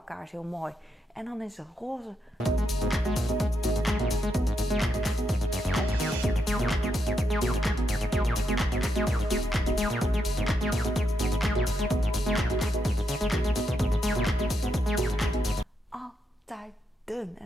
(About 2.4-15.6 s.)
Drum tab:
HH |x-oxx-oxx-oxxxox|xxoxxxoxoxoxxxox|x-oxx-oxx-oxxxox|xxoxxxoxo-oxxxox|
SH |xxxxxxxxxxxxx-xx|xxxxxxxxxxxxxxxx|xxxxxxxxxxxxx-xx|xxxxxxxxxxxxxxxx|
CP |----x-------x---|----x-x-----x---|----x-------x---|----x-x-----x---|
BD |o---o-o-o---o---|o---o-o-o---o--o|o---o-o-o---o---|o---o-o-o---o---|

HH |x-oxx-oxx-oxxxox|xxoxxxoxo-oxxxox|x-oxx-oxx-oxxxox|
SH |xxxxxxxxxxxxx-xx|xxxxxxxxxxxxxxxx|xxxxxxxxxxxxx-xx|
CP |----x-------x---|----x-x-----x---|----x-------x---|
BD |o---o-o-o---o---|o---o-o-o---o--o|o---o-o-o---o---|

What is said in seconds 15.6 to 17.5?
altijd dun. En